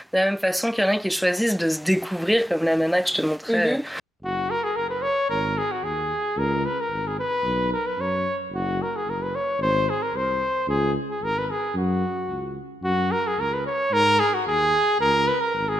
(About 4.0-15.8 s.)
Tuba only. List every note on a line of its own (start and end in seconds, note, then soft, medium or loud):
4.23 4.52 F#1 medium
4.76 5.06 F#1 soft
5.29 5.59 G#1 medium
5.83 6.12 D#2 medium
6.37 6.66 C#2 medium
6.89 7.19 G#1 medium
7.43 7.72 B1 medium
7.97 8.27 F#2 medium
8.51 8.81 F#1 medium
9.05 9.35 F#1 medium
9.59 9.89 G#1 medium
10.13 10.43 C2 medium
10.67 10.97 C#2 medium
11.21 11.51 G#1 medium
11.74 12.04 F#2 medium
12.29 12.58 C#2 medium
12.82 13.12 F#2 medium
13.37 13.67 C#2 medium
13.91 14.21 G#2 medium
14.46 14.75 D#2 medium
15.00 15.29 C#2 medium
15.53 15.79 G#1 medium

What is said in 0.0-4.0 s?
de la même façon qu'il y en a qui choisissent de se découvrir, comme la nana que je te montrais Mhm. euh,